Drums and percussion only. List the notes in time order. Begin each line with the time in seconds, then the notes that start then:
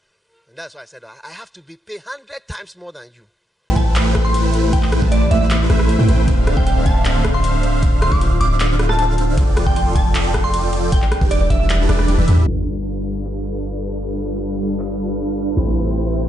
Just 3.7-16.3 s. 3.76 kick, closed hi-hat
3.96 clap, closed hi-hat, ride
4.15 kick, cross-stick, closed hi-hat
4.34 closed hi-hat
4.54 closed hi-hat
4.73 kick, closed hi-hat, ride
4.83 clap
4.92 cross-stick, closed hi-hat
5.02 kick
5.12 closed hi-hat
5.31 closed hi-hat
5.50 clap, closed hi-hat, ride
5.70 cross-stick, closed hi-hat
5.80 cross-stick
5.89 closed hi-hat
6.09 closed hi-hat
6.28 kick, closed hi-hat, ride
6.47 cross-stick, closed hi-hat
6.57 kick
6.67 closed hi-hat
6.86 kick, closed hi-hat
7.05 clap, closed hi-hat, ride
7.25 kick, cross-stick, closed hi-hat
7.44 closed hi-hat
7.63 closed hi-hat
7.83 kick, closed hi-hat, ride
8.02 cross-stick, closed hi-hat
8.12 kick
8.21 closed hi-hat
8.41 closed hi-hat
8.60 clap, closed hi-hat, ride
8.79 cross-stick, closed hi-hat
8.89 cross-stick
8.99 closed hi-hat
9.18 closed hi-hat
9.37 kick, closed hi-hat, ride
9.57 cross-stick, closed hi-hat
9.67 kick
9.76 closed hi-hat
9.96 kick, closed hi-hat
10.15 clap, closed hi-hat, ride
10.34 kick, cross-stick, closed hi-hat
10.54 closed hi-hat
10.73 closed hi-hat
10.92 kick, closed hi-hat, ride
11.02 clap
11.12 cross-stick, closed hi-hat
11.21 kick
11.31 closed hi-hat
11.50 kick, closed hi-hat
11.70 clap, closed hi-hat, ride
11.89 cross-stick, closed hi-hat
11.99 cross-stick
12.08 closed hi-hat, high tom
12.18 high tom
12.28 closed hi-hat
12.37 mid tom
12.47 closed hi-hat, crash
12.86 closed hi-hat
13.24 clap
13.44 closed hi-hat
13.63 closed hi-hat
13.83 closed hi-hat
14.02 closed hi-hat
14.21 closed hi-hat
14.41 closed hi-hat
14.60 closed hi-hat
14.79 clap
14.99 closed hi-hat
15.18 closed hi-hat
15.37 closed hi-hat
15.57 closed hi-hat
15.76 closed hi-hat
15.96 closed hi-hat
16.15 closed hi-hat